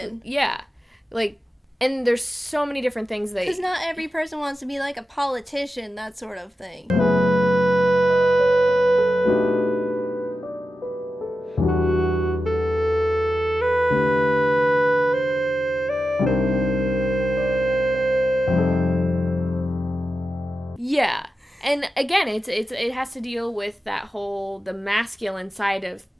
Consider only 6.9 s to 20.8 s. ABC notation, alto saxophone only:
X:1
M:4/4
L:1/8
Q:"Swing" 1/4=52
K:Em
V:1 name="Alto saxophone"
B6 z2 | F A2 B3 c d | c6 z2 |]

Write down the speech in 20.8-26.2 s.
Yeah. And again, it's it's it has to deal with that whole the masculine side of